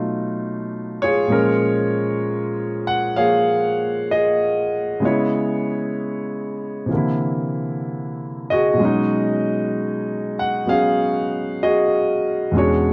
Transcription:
Already playing: B2 F#3 A3 D#4 F4
1.02 F4 G#4 C#5
1.27 A#2 F3 G#3
1.31 C#4 A#4
2.87 F#5
3.15 F3 A#3 G#4 C#5 F5
4.11 G#4 D#5
5.00 C#3 G#3 B3
5.05 E4 G#4 C#5 D#5
6.86 C3 E3
6.91 D3 A#3
6.96 E4
8.50 F#4 G#4 D#5
8.74 B2 F#3
8.79 G#3 C#4
8.85 D#4
10.39 F#5
10.66 F#3 B3 C#4 G#4 F5
11.63 F#4 G#4 D#5
12.52 E2 B2 G#3 C#4
12.56 D4 F#4 G#4 C#5

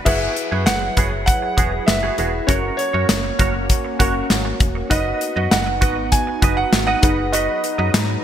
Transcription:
0.05 F#1 F#3 B3 E4 F#4 G#4 B4 E5 F#5, kick, crash
0.36 muted clean electric guitar stroke, closed hi-hat
0.51 F#2 B3 F#4 G#4
0.66 F#1 F#5, snare, closed hi-hat
0.82 muted clean electric guitar stroke
0.97 F#1 B3 F#4 G#4, kick, closed hi-hat
1.12 muted clean electric guitar stroke
1.26 F#5, kick, closed hi-hat
1.42 muted clean electric guitar stroke
1.57 E1 B3 F#4 G#4, kick, closed hi-hat
1.72 muted clean electric guitar stroke
1.86 F#1 E5, muted clean electric guitar stroke, snare, closed hi-hat
2.03 B3 F#4 G#4
2.18 E1 B3 E4 F#4 G#4 B4 F#5, closed hi-hat
2.33 muted clean electric guitar stroke
2.47 F#1 A#3 C#4 F#4 A#4 C#5 F#5, kick, closed hi-hat
2.77 C#5, muted clean electric guitar stroke, closed hi-hat
2.93 F#2 F#4 A#4 C#5
3.09 F#1, snare, closed hi-hat
3.24 muted clean electric guitar stroke
3.39 F#1 F#4 A#4 C#5, kick, closed hi-hat
3.55 muted clean electric guitar stroke
3.70 kick, closed hi-hat
3.85 muted clean electric guitar stroke
3.99 F#1 C#4 F#4 A#4 C#5 F#5, kick, closed hi-hat
4.15 muted clean electric guitar stroke
4.30 G#1, muted clean electric guitar stroke, snare, closed hi-hat
4.45 muted clean electric guitar stroke
4.60 E1, kick, closed hi-hat
4.75 muted clean electric guitar stroke
4.89 F#1 B3 D#4 F#4 B4 D#5 F#5, kick, closed hi-hat
5.21 muted clean electric guitar stroke, closed hi-hat
5.36 F#2 F#4 B4 D#5
5.51 F#1 F#5, snare, closed hi-hat
5.67 muted clean electric guitar stroke
5.81 G#1 F#4 B4 D#5, kick, closed hi-hat
5.97 muted clean electric guitar stroke
6.12 G#5, kick, closed hi-hat
6.27 muted clean electric guitar stroke
6.42 F#1 F#4 B4 D#5, kick, closed hi-hat
6.57 F#5, muted clean electric guitar stroke
6.72 G#1, muted clean electric guitar stroke, snare, closed hi-hat
6.87 F#4 B4 D#5 F#5
7.02 F#1 F#3 D#4 F#4 G#4 B4 D#5 F#5 A#5, kick, closed hi-hat
7.18 muted clean electric guitar stroke
7.32 F#4 B4 D#5, closed hi-hat
7.63 muted clean electric guitar stroke, closed hi-hat
7.78 F#2 F#4 B4 D#5
7.94 G#2, snare, closed hi-hat
8.09 muted clean electric guitar stroke

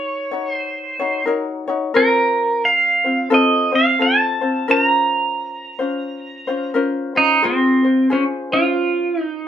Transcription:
Already playing: D#4 F#4 A#4 C#5
0.31 D#4 F#4 C#5
0.51 C5
0.99 D#4 F#4 C#5
1.25 D#4 F#4 A#4 C#5
1.68 D#4 F#4 C#5
1.94 C4 F4 A#4 C5
2.65 F5
3.04 C4 F4 C5
3.30 C4 F4 A4 C5
3.34 D#5
3.72 C4 F4 C5 F5
3.99 C4 F4 A4 C5 A5
4.41 C4 F4 C5
4.68 C#4 F4 A#4 C5 A#5
5.79 C#4 F4 C5
6.47 C#4 F4 C5
6.74 C#4 F4 A#4 C5
7.15 C#4 D#4 F4 C5
7.42 C4 F4 G#4 C5
7.84 F4 C5
8.10 C#4 F4 G#4 C5
8.52 C#4 F4 C5
9.21 D#4

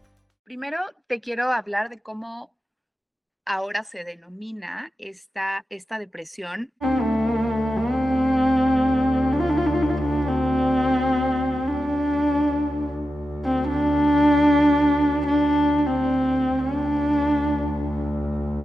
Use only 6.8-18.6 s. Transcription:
6.83 D2 C4
7.01 A3
7.76 C4
9.32 D4
9.40 F4
9.49 D4
9.57 F4
9.66 D4
9.74 F4
9.83 D4
9.90 F4
9.98 D4
10.28 C4
11.68 D2 D4
13.45 C4
13.67 D4
15.26 D4
15.78 D4
15.86 C4
16.56 D2 D4

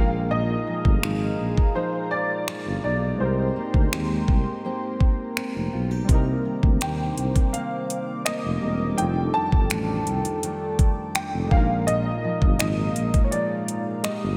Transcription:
Already playing: A#1 A#2 D#3 G#3 A#3 D#4 F4 G#4 F5 A#5
0.00 A#4
0.31 A#2 D#5
0.67 F3
0.85 G1, kick
1.03 G#1 F3 G#3 D#4, finger snap
1.40 A#1
1.58 kick
1.75 F3 G#3 D#4 C5
2.11 D5
2.48 G#3, finger snap
2.66 G1
2.84 B1 D#4 D5
3.16 G#3 C4
3.20 C2 D#4 G4 C5 G5 A#5 C6
3.25 A#4
3.56 A#3
3.74 D2, kick
3.92 D#2 A#3 C4 G4, finger snap
4.28 C2, kick
4.65 A#3 C4 G4
5.01 kick
5.37 C4, finger snap
5.55 F1
5.73 B1 F4
5.91 G4
6.05 G3 C4 C5 D6
6.09 C2 C3 A#3 D#4, kick, closed hi-hat
6.15 A#4
6.45 D#3
6.63 D2, kick
6.81 D#2 D#3 A#3 D4 G5, finger snap, closed hi-hat
7.17 C2, closed hi-hat
7.36 kick, closed hi-hat
7.53 D#3 A#3 F5, closed hi-hat
7.90 closed hi-hat
8.25 A#3 D#5, finger snap, closed hi-hat
8.44 F1
8.61 E1 G3 A#3 C4 D#4
8.65 A#4
8.94 G3 D4 A4 G5
8.98 F1 F2 D#4 F4, closed hi-hat
9.04 G#4
9.10 A4
9.34 D#3 A5
9.52 G1, kick
9.70 A1 D#3 A3 D4, finger snap, closed hi-hat
10.07 C2, closed hi-hat
10.25 closed hi-hat
10.43 D#3 A3 D4, closed hi-hat
10.79 kick, closed hi-hat
11.15 A3 G5, finger snap, closed hi-hat
11.33 F1
11.47 G#3 A#3 F5
11.51 A#1 A#2 G#3 D4 F4 F5 A#5, kick
11.57 D#4 A#4
11.87 A#2 D#5, closed hi-hat
12.24 F3
12.42 G1, kick
12.59 G#1 F3 G#3 D#4 D#5, finger snap, closed hi-hat
12.96 A#1, closed hi-hat
13.14 kick, closed hi-hat
13.24 C#5
13.31 F3 G#3 D#4 D5, closed hi-hat
13.68 closed hi-hat
14.03 G#3 A#3 D#4 F4 D#5, finger snap, closed hi-hat
14.08 G4
14.23 G1

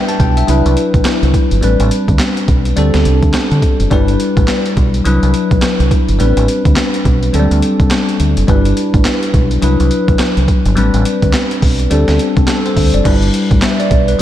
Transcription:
Already playing: G3 D4 E4 B4 E5 G5
0.09 A5, closed hi-hat
0.20 B1 G5, kick, closed hi-hat
0.37 E5, closed hi-hat
0.47 C2 F#3 D4 E4 B4, closed hi-hat
0.66 C2, closed hi-hat
0.77 closed hi-hat
0.94 B1, kick, closed hi-hat
1.05 muted fingered electric bass stroke, snare, clap, closed hi-hat
1.23 C2, closed hi-hat
1.34 kick, closed hi-hat
1.51 G1, closed hi-hat
1.62 A1 G3 C4 D4 B4, closed hi-hat
1.80 A1, closed hi-hat
1.91 closed hi-hat
2.08 D2, kick, closed hi-hat
2.19 snare, clap, closed hi-hat
2.37 closed hi-hat
2.48 B1, kick, closed hi-hat
2.65 closed hi-hat
2.76 D2 G3 C4 D4 A4, closed hi-hat
2.94 D2, snare, closed hi-hat
3.05 C2, closed hi-hat
3.23 D2, kick, closed hi-hat
3.33 snare, clap, closed hi-hat
3.51 D3, closed hi-hat
3.62 kick, closed hi-hat
3.80 F#1, closed hi-hat
3.90 G1 G3 D4 E4 B4, kick, closed hi-hat
4.08 closed hi-hat
4.20 closed hi-hat
4.37 A1, kick, closed hi-hat
4.48 snare, clap, closed hi-hat
4.66 closed hi-hat
4.77 B1, kick, closed hi-hat
4.94 closed hi-hat
5.04 C2 F#3 D4 E4 B4, closed hi-hat
5.23 C2, closed hi-hat
5.34 closed hi-hat
5.51 B1, kick, closed hi-hat
5.62 muted fingered electric bass stroke, snare, clap, closed hi-hat
5.80 C2, closed hi-hat
5.91 kick, closed hi-hat
6.08 G1, closed hi-hat
6.19 A1 G3 B3 D4 B4, closed hi-hat
6.26 C4
6.37 A1, closed hi-hat
6.48 closed hi-hat
6.65 D2, kick, closed hi-hat
6.76 snare, clap, closed hi-hat
6.94 closed hi-hat
7.05 B1, kick, closed hi-hat
7.23 closed hi-hat
7.33 D2 F#3 C4 D4 A4, closed hi-hat
7.39 G3
7.51 D2, closed hi-hat
7.62 closed hi-hat
7.80 C2, kick, closed hi-hat
7.90 snare, clap, closed hi-hat
8.09 closed hi-hat
8.20 D2, closed hi-hat
8.37 F#1, closed hi-hat
8.47 G1 G3 D4 E4 B4, kick, closed hi-hat
8.65 closed hi-hat
8.77 closed hi-hat
8.94 A1, kick, closed hi-hat
9.05 snare, clap, closed hi-hat
9.23 closed hi-hat
9.34 B1, kick, closed hi-hat
9.51 closed hi-hat
9.61 C2 F#3 D4 E4 B4, closed hi-hat
9.80 C2, closed hi-hat
9.91 closed hi-hat
10.08 B1, kick, closed hi-hat
10.19 muted fingered electric bass stroke, snare, clap, closed hi-hat
10.37 C2, closed hi-hat
10.48 kick, closed hi-hat
10.65 G1, closed hi-hat
10.76 A1 G3 C4 D4 B4, closed hi-hat
10.94 A1, closed hi-hat
11.05 closed hi-hat
11.22 D2, kick, closed hi-hat
11.33 snare, clap, closed hi-hat
11.51 closed hi-hat
11.62 B1, kick, open hi-hat
11.79 closed hi-hat
11.90 D2 G3 C4 D4 A4, closed hi-hat
12.08 D2, snare, closed hi-hat
12.19 closed hi-hat
12.37 C2, kick, closed hi-hat
12.47 A4, snare, clap, closed hi-hat
12.66 C5, closed hi-hat
12.77 D2, kick, open hi-hat
12.94 F#1 D5, closed hi-hat
13.04 G1 G3 D4 E4 B4, kick, closed hi-hat, crash
13.22 closed hi-hat
13.34 closed hi-hat
13.51 A1, kick, closed hi-hat
13.62 E5, snare, clap, closed hi-hat
13.80 D5, closed hi-hat
13.91 B1, kick, closed hi-hat
14.08 B4, closed hi-hat

